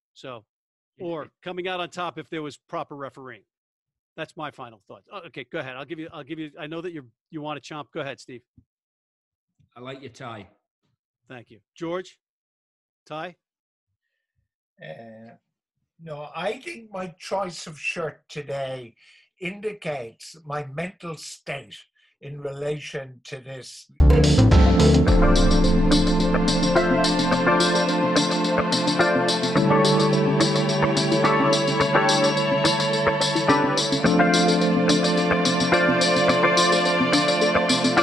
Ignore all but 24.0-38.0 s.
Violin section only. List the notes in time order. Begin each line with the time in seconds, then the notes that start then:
25.07 A3 D4 F4 C5
29.56 E4 G4 C#5
31.80 A4
34.04 A3 F4 C5 D5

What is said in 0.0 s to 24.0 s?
So, or coming out on top if there was proper refereeing. That's my final thought. Oh, okay, go ahead. I'll give you. I'll give you. I know that you you want to chomp. Go ahead, Steve. I like your tie. Thank you, George. Ty. Uh, no, I think my choice of shirt today indicates my mental state in relation to this